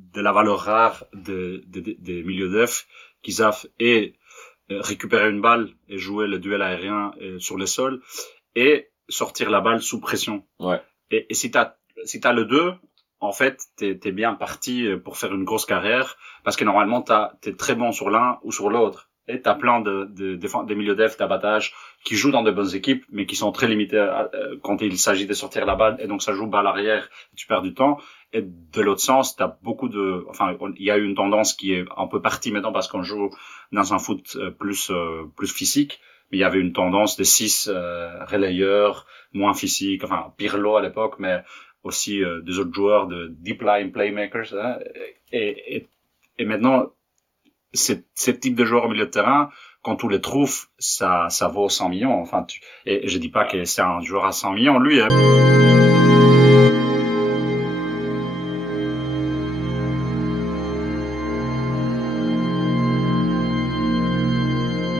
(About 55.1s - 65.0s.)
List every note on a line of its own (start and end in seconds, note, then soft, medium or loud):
55.10 64.99 C3 medium
55.10 64.99 F3 medium
55.10 64.99 A#3 medium
55.10 64.99 D#4 medium
55.10 64.99 G#4 medium
55.10 56.71 C5 medium
55.10 56.70 C6 medium
56.71 64.99 C#2 medium
56.71 64.99 C5 medium
56.71 64.99 C6 medium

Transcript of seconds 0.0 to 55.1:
de la valeur rare de- de- de- des milieux def qui savent et euh, récupérer une balle et jouer le duel aérien euh, sur le sol et sortir la balle sous pression. Ouais. Et, et si t'as, si t'as le deux, en fait, t'es, t'es bien parti euh, pour faire une grosse carrière parce que normalement t'es très bon sur l'un ou sur l'autre. Et t'as plein de, de, défense- des milieux def d'abattage qui jouent dans de bonnes équipes, mais qui sont très limités à- euh, quand il s'agit de sortir la balle, et donc ça joue balle arrière, tu perds du temps. Et de l'autre sens, t'as beaucoup de, enfin, il y a une tendance qui est un peu partie maintenant parce qu'on joue dans un foot euh, plus euh, plus physique, mais il y avait une tendance de six euh, relayeurs moins physiques, enfin Pirlo à l'époque, mais aussi euh, des autres joueurs de deep line playmakers. hein. et, et, et maintenant, ces types de joueurs au milieu de terrain, quand tu les trouves, ça, ça vaut 100 millions. Enfin, tu, et je dis pas que c'est un joueur à 100 millions, lui, hein,